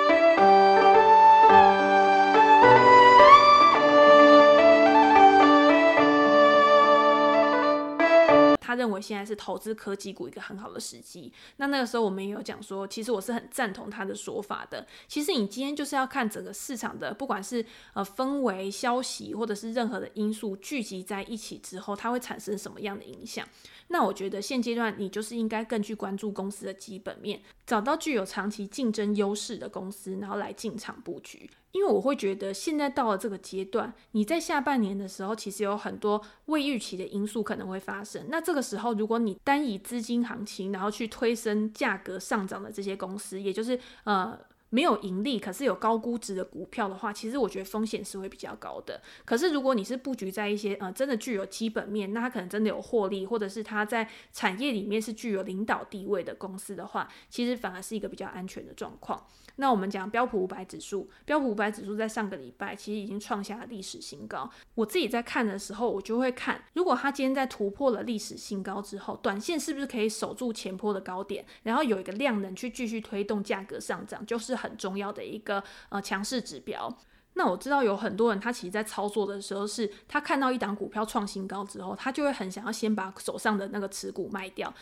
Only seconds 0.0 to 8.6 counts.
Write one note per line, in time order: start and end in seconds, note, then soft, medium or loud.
0.00 0.11 D5 medium
0.09 0.36 E4 medium
0.09 0.40 E5 medium
0.37 1.47 G3 medium
0.37 0.74 G4 medium
0.37 0.95 G5 medium
0.77 0.80 A4 soft
0.81 0.94 G4 medium
0.94 1.40 A4 medium
0.94 1.54 A5 medium
1.43 1.49 A4 medium
1.48 3.18 G3 medium
1.48 2.30 G4 medium
1.53 2.37 G5 medium
1.79 2.91 D4 soft
2.07 3.19 G4 soft
2.34 2.61 A4 medium
2.34 2.65 A5 medium
2.61 3.74 B2 medium
2.61 2.75 B4 medium
2.61 2.73 B5 medium
2.71 2.78 A5 medium
2.76 3.16 B4 medium
2.76 3.20 B5 loud
3.18 3.58 D5 medium
3.18 3.77 D6 loud
3.60 3.74 E4 medium
3.74 5.42 D3 medium
3.74 3.81 D4 medium
3.74 4.60 D5 medium
3.83 3.87 D4 soft
3.89 3.96 D4 medium
3.98 4.01 D4 soft
4.03 5.16 A3 soft
4.03 4.09 D4 soft
4.10 4.18 D4 soft
4.19 4.26 D4 soft
4.27 4.31 D4 soft
4.32 5.43 D4 soft
4.32 4.39 D4 medium
4.40 4.48 D4 medium
4.58 4.85 E4 medium
4.58 4.88 E5 medium
4.86 4.96 G5 medium
4.95 5.04 A5 medium
5.03 5.12 G5 medium
5.11 5.20 A5 medium
5.15 5.39 G4 medium
5.15 5.44 G5 medium
5.40 5.67 D4 medium
5.40 5.71 D5 medium
5.69 5.96 E4 medium
5.69 6.02 E5 medium
5.97 7.70 D3 medium
5.97 7.28 D4 medium
5.97 7.35 D5 medium
6.25 7.41 A3 soft
6.54 7.70 D4 soft
6.83 8.00 E4 soft
7.34 7.44 E5 medium
7.43 7.54 D5 medium
7.53 7.64 B4 medium
7.62 7.71 D5 soft
8.00 8.27 E4 medium
8.00 8.23 E5 medium
8.00 8.25 E5 medium
8.23 8.29 E5 soft
8.23 8.33 E5 medium
8.28 8.55 D3 medium
8.28 8.55 D4 medium
8.28 8.55 D5 medium
8.32 8.55 D5 medium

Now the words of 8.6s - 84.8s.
他认为现在是投资科技股一个很好的时机。那那个时候我们也有讲说，其实我是很赞同他的说法的。其实你今天就是要看整个市场的，不管是呃氛围、消息，或者是任何的因素聚集在一起之后，它会产生什么样的影。影响，那我觉得现阶段你就是应该更去关注公司的基本面，找到具有长期竞争优势的公司，然后来进场布局。因为我会觉得现在到了这个阶段，你在下半年的时候，其实有很多未预期的因素可能会发生。那这个时候，如果你单以资金行情，然后去推升价格上涨的这些公司，也就是呃。没有盈利，可是有高估值的股票的话，其实我觉得风险是会比较高的。可是如果你是布局在一些呃真的具有基本面，那它可能真的有获利，或者是它在产业里面是具有领导地位的公司的话，其实反而是一个比较安全的状况。那我们讲标普五百指数，标普五百指数在上个礼拜其实已经创下了历史新高。我自己在看的时候，我就会看，如果它今天在突破了历史新高之后，短线是不是可以守住前坡的高点，然后有一个量能去继续推动价格上涨，就是。很重要的一个呃强势指标。那我知道有很多人他其实在操作的时候是，他看到一档股票创新高之后，他就会很想要先把手上的那个持股卖掉。